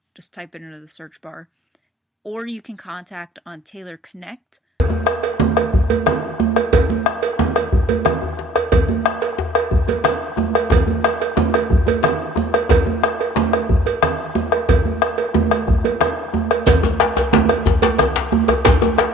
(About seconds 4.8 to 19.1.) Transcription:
4.90 djembe slap, high conga, djembe tone
5.06 bombo rim, cowbell
5.23 bombo rim, cowbell, djembe slap
5.40 djembe slap, high conga, djembe tone, low conga
5.57 bombo rim, cowbell
5.74 bombo low, djembe bass
5.90 cowbell, djembe tone, high conga
6.06 bombo rim, cowbell, djembe slap, low conga
6.39 bombo rim, djembe slap, high conga, djembe tone
6.56 bombo rim, cowbell, djembe slap, high conga
6.73 bombo low, cowbell, djembe slap, low conga, djembe bass
6.89 djembe tone, high conga
7.06 bombo rim, high conga
7.23 cowbell, djembe slap
7.39 djembe slap, djembe tone, high conga, low conga
7.56 bombo rim, cowbell
7.73 bombo low, djembe bass
7.89 cowbell, high conga, djembe bass
8.05 bombo rim, cowbell, high conga, low conga, djembe bass
8.22 bombo rim, djembe bass
8.39 bombo rim, djembe slap
8.56 bombo rim, cowbell, djembe slap
8.72 bombo rim, bombo low, cowbell, djembe slap, low conga, djembe bass
8.88 djembe slap, high conga, djembe tone
9.06 bombo rim
9.22 bombo rim, cowbell, djembe slap
9.39 djembe slap, djembe tone
9.55 bombo rim, cowbell
9.71 bombo low, djembe bass
9.88 cowbell, djembe tone, high conga
10.04 bombo rim, cowbell, djembe slap, low conga
10.37 bombo rim, djembe tone, high conga
10.54 bombo rim, cowbell, djembe slap, high conga
10.70 bombo rim, bombo low, cowbell, djembe slap, djembe bass, low conga
10.87 djembe slap, djembe tone, high conga
11.04 bombo rim, cowbell
11.20 bombo rim, cowbell, djembe slap
11.37 djembe slap, djembe tone, high conga, low conga
11.54 bombo rim, cowbell
11.70 bombo low, djembe bass
11.86 cowbell, djembe tone, high conga
12.03 bombo rim, cowbell, djembe slap, low conga
12.36 bombo rim, djembe slap, djembe tone, high conga
12.53 bombo rim, cowbell, djembe slap, high conga
12.69 bombo rim, bombo low, cowbell, djembe slap, djembe bass, low conga
12.86 djembe slap, djembe tone, high conga
13.03 bombo rim, cowbell
13.20 bombo rim, cowbell, djembe slap
13.36 djembe slap, djembe tone, high conga, low conga
13.53 bombo rim, cowbell
13.69 bombo low, djembe bass
13.86 cowbell, djembe tone
14.02 bombo rim, cowbell, djembe slap, low conga
14.35 bombo rim, djembe slap, high conga, djembe tone
14.52 bombo rim, cowbell, djembe slap, high conga
14.69 bombo low, cowbell, djembe slap, djembe bass, low conga
14.85 djembe tone, high conga
15.02 bombo rim, cowbell
15.18 cowbell, djembe slap, high conga
15.34 djembe slap, djembe tone, high conga, low conga
15.51 bombo rim, cowbell, djembe slap
15.68 bombo rim, bombo low, djembe slap, djembe bass
15.84 cowbell, djembe slap, djembe tone, high conga
16.01 bombo rim, cowbell, djembe slap, low conga
16.34 djembe tone, high conga
16.51 bombo rim, cowbell, high conga
16.67 bombo rim, bombo low, cowbell, djembe slap, low conga, djembe bass, shekere
16.83 djembe slap, djembe tone, high conga, shekere
17.00 bombo rim, cowbell, djembe slap
17.17 bombo rim, cowbell, djembe slap, djembe tone, shekere
17.33 djembe slap, high conga, djembe tone, low conga, shekere
17.49 bombo rim, cowbell
17.66 bombo low, djembe tone, djembe bass, shekere
17.82 cowbell, djembe slap, high conga, djembe tone, shekere
17.99 bombo rim, cowbell, djembe slap, djembe tone, low conga, shekere
18.16 djembe slap, shekere
18.32 bombo rim, djembe slap, high conga, djembe tone
18.48 bombo rim, cowbell, djembe slap, djembe tone, high conga
18.65 bombo rim, bombo low, cowbell, djembe slap, low conga, djembe bass, shekere
18.82 djembe slap, high conga, djembe tone, shekere
18.98 bombo rim, cowbell, djembe slap

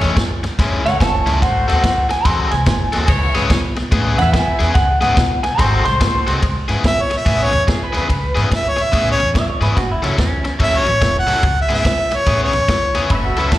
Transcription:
Already playing: G#4 A4 C#5
0.01 E2 A2 G#3 C#4 E4, snare, ride
0.17 F#2, muted overdriven electric guitar stroke, kick, snare, ride
0.43 muted overdriven electric guitar stroke, snare, ride
0.59 F#2 A2 G#3 C#4 E4, kick, snare, ride
0.84 C#2 G#4 A4 C#5 F#5, muted overdriven electric guitar stroke, snare, ride
1.00 F#1 A5, muted overdriven electric guitar stroke, kick, snare, ride
1.26 C#2 A2 G#3 C#4 E4, snare, ride
1.41 G#1 F#4 A4 C5 F#5, muted overdriven electric guitar stroke, kick, snare, ride
1.68 D#2 G#3 C4 F#4 A4 F#5, snare, ride
1.83 F#2, muted overdriven electric guitar stroke, kick, snare, ride
2.09 G#5, muted overdriven electric guitar stroke, snare, ride
2.25 E2 G#3 C4 F#4 A4 C6, kick, snare, ride
2.51 C2 G#5, muted overdriven electric guitar stroke, snare, ride
2.66 F#1, muted overdriven electric guitar stroke, kick, snare, ride
2.93 D#2 G#3 C4 F#4 A4, snare, ride
3.07 C#2 E4 B4 C#5, muted overdriven electric guitar stroke, kick, snare, ride
3.35 G#2 C#3 B3 E4 G#4, snare, ride
3.50 B2, muted overdriven electric guitar stroke, kick, snare, ride
3.76 muted overdriven electric guitar stroke, snare, ride
3.91 A2 C#3 B3 E4 G#4, kick, ride
4.17 E2 E4 B4 E5 F#5, muted overdriven electric guitar stroke, snare, ride
4.33 B1 G#5, muted overdriven electric guitar stroke, kick, snare, ride
4.59 E2 C#3 B3 E4 G#4, snare, ride
4.74 C#2 F#5, muted overdriven electric guitar stroke, kick, snare, ride
5.01 G#2 C#3 B3 E4 G#4 F#5, snare, ride
5.17 B2, muted overdriven electric guitar stroke, kick, snare, ride
5.43 G#5, muted overdriven electric guitar stroke, snare, ride
5.58 G#1 G#3 C4 F#4 A4 C5 C6, kick, snare, ride
5.85 C2 C6, muted overdriven electric guitar stroke, snare, ride
6.00 F#1, muted overdriven electric guitar stroke, kick, snare, ride
6.26 C2 G#3 C4 F#4 A4, snare, ride
6.43 C#2, muted overdriven electric guitar stroke, kick, ride
6.68 G#2 C#3 B3 E4 G#4, snare, ride
6.84 B2 E5, muted overdriven electric guitar stroke, kick, snare, ride
7.02 C#5
7.10 muted overdriven electric guitar stroke, snare, ride
7.17 E5
7.25 A2 C#3 B3 E4 G#4, kick, snare, ride
7.44 C#5
7.52 E2, muted overdriven electric guitar stroke, snare, ride
7.67 B1 G#4, muted overdriven electric guitar stroke, kick, snare, ride
7.83 B4
7.93 E2 C#3 B3 E4 G#4, snare, ride
7.97 B4
8.09 C#2, muted overdriven electric guitar stroke, kick, ride
8.35 G#2 C#3 B3 E4 G#4, snare, ride
8.50 muted overdriven electric guitar stroke, kick, snare, ride
8.55 E5
8.69 C#5
8.76 muted overdriven electric guitar stroke, snare, ride
8.83 E5
8.92 A2 C#3 B3 E4 G#4, kick, ride
9.11 C#5
9.19 E2, muted overdriven electric guitar stroke, snare, ride
9.34 B1 E5, muted overdriven electric guitar stroke, kick, snare, ride
9.50 C#5
9.61 G#2 C#3 B3 E4 G#4 B4, snare, ride
9.76 F#1 F#4, muted overdriven electric guitar stroke, kick, snare, ride
9.91 E4
10.02 C#2 F#3 C#4 E4 A4, snare, ride
10.18 E2 C#4, muted overdriven electric guitar stroke, kick, snare, ride
10.45 muted overdriven electric guitar stroke, snare, ride
10.59 D#2 F#3 C#4 E4 A4 E5, kick, ride
10.77 C#5
10.86 A1, muted overdriven electric guitar stroke, snare, ride
11.01 E1, muted overdriven electric guitar stroke, kick, snare, ride
11.19 F#5
11.27 B1 F#3 C#4 E4 A4, snare, ride
11.43 C#2, muted overdriven electric guitar stroke, kick, ride
11.61 E5
11.69 G#2 C#3 B3 E4 G#4, snare, ride
11.75 E5
11.85 B2, muted overdriven electric guitar stroke, kick, snare, ride
12.11 muted overdriven electric guitar stroke, snare, ride
12.16 C#5
12.26 A2 C#3 B3 E4 G#4, kick, snare, ride
12.43 C#5
12.53 E2, muted overdriven electric guitar stroke, snare, ride
12.68 B1, muted overdriven electric guitar stroke, kick, snare, ride
12.95 E2 C#3 B3 E4 G#4, snare, ride
13.09 F#1 F#4 A4 B4 E5, muted overdriven electric guitar stroke, kick, ride
13.25 F#4
13.36 C#2 F#3 C#4 E4 A4 B4, snare, ride
13.52 E2 A4, muted overdriven electric guitar stroke, kick, snare, ride

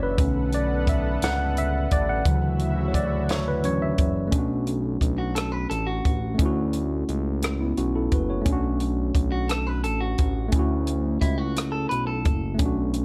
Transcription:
Already playing: F#1 C#3 D3 E3 F#3 C#4 F#4 C#5 D5 E5
0.03 B4
0.18 B1 D3 A3 B3 C#4 A4 B4 F#5, kick, closed hi-hat
0.52 D5, closed hi-hat
0.87 E5, kick, closed hi-hat
1.22 C#2 F#5, snare, closed hi-hat
1.57 E5, closed hi-hat
1.91 A1 D5, kick, closed hi-hat
2.09 F#5
2.25 D2 C#3 E3 F#3 E4 F#4 E5, kick, closed hi-hat
2.59 closed hi-hat
2.88 C#5
2.94 D5, kick, closed hi-hat
3.29 C#5, snare, closed hi-hat
3.48 B4
3.64 E3 F#3 C#4 C#5, closed hi-hat
3.82 E5
3.98 F#1, kick, closed hi-hat
4.27 A3 C#4
4.32 B1 D4, kick, closed hi-hat
4.38 F#4
4.67 closed hi-hat
5.01 B1, kick, closed hi-hat
5.18 F#4
5.35 A4, cross-stick, closed hi-hat
5.52 B4
5.70 A1 A4, closed hi-hat
5.87 F#4
6.05 A1, kick, closed hi-hat
6.34 A3 C#4
6.39 D2 E4, kick, closed hi-hat
6.45 F#4
6.73 closed hi-hat
7.08 C#2, closed hi-hat
7.42 cross-stick, closed hi-hat
7.61 B3 E4
7.77 B1 C#4 F#4, closed hi-hat
7.95 E4 A4
8.11 F#1 F#4 B4, kick, closed hi-hat
8.30 F#4 C#5
8.41 A3 C#4
8.45 B1 D4, kick, closed hi-hat
8.53 F#4
8.80 closed hi-hat
9.15 B1, kick, closed hi-hat
9.32 F#4
9.49 A4, cross-stick, closed hi-hat
9.67 B4
9.84 A1 A4, closed hi-hat
10.01 F#4
10.18 A1, kick, closed hi-hat
10.48 A3 C#4, closed hi-hat
10.53 D2 E4, kick
10.59 F#4
10.87 closed hi-hat
11.21 C#2 E4, kick, closed hi-hat
11.38 F#4
11.56 cross-stick, closed hi-hat
11.72 A4
11.89 B1 B4, closed hi-hat
12.07 A4
12.25 F#1, kick, closed hi-hat
12.55 A3 C#4
12.59 B1 D4, kick, closed hi-hat
12.65 F#4
12.94 closed hi-hat

